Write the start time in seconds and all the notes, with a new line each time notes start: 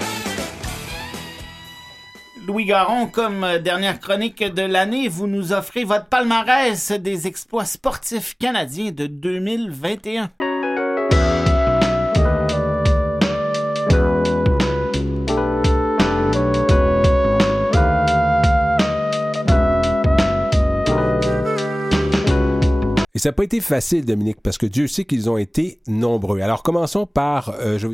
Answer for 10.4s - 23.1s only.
Already playing: C#4 F#4
10.42 C#5 A#5
10.63 B4 G#5
10.77 A#4 C#5 F#5
10.97 G#4 E5
11.09 E2 C#4 F#4 B4 E5, kick, closed hi-hat, crash
11.46 kick, closed hi-hat
11.67 B1
11.82 snare, closed hi-hat
12.12 D#2 D3 A3, kick, closed hi-hat
12.17 G4 A4 D#5
12.25 B4
12.49 D5, closed hi-hat
12.85 kick, closed hi-hat
13.21 D5, snare, closed hi-hat
13.54 closed hi-hat
13.76 closed hi-hat
13.87 E2 G#3 C#4, kick, closed hi-hat
13.91 F#4 B4
14.25 closed hi-hat
14.46 C#2, kick
14.60 B4, snare, closed hi-hat
14.94 C#2, closed hi-hat
15.27 B1 A3 D4 G4 A4, closed hi-hat
15.37 B4
15.64 kick, closed hi-hat
15.98 F1 A3 D4 G4 B4, snare, closed hi-hat
16.33 B1 C#5, closed hi-hat
16.54 closed hi-hat
16.68 E1 G#3 C#4 F#4 B4, kick, closed hi-hat
17.04 kick, closed hi-hat
17.24 G#1
17.40 snare, closed hi-hat
17.71 D#2 D3 A3 F5, kick, closed hi-hat
17.75 G4 B4
18.08 closed hi-hat
18.44 kick, closed hi-hat
18.78 D#5, snare, closed hi-hat
19.13 closed hi-hat
19.34 D#5, closed hi-hat
19.45 E1 G3 C#4 E5, kick, closed hi-hat
19.49 G#3 F#4 B4
19.83 closed hi-hat
20.04 F#1 E5, kick
20.18 snare, closed hi-hat
20.52 F#1 D#5, kick, closed hi-hat
20.85 B1 D3 A3, closed hi-hat
20.89 G4 A#4
20.98 B4
21.22 G4, closed hi-hat
21.44 A4
21.57 G4, closed hi-hat
21.91 D2, snare, closed hi-hat
22.12 snare, closed hi-hat
22.24 C#2 G#3 C#4, kick, closed hi-hat
22.29 F#4 B4
22.62 kick, closed hi-hat
22.82 G#1
22.97 E4, snare, closed hi-hat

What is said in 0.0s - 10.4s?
Louis Garon, comme euh, dernière chronique de l'année, vous nous offrez votre palmarès des exploits sportifs canadiens de 2021.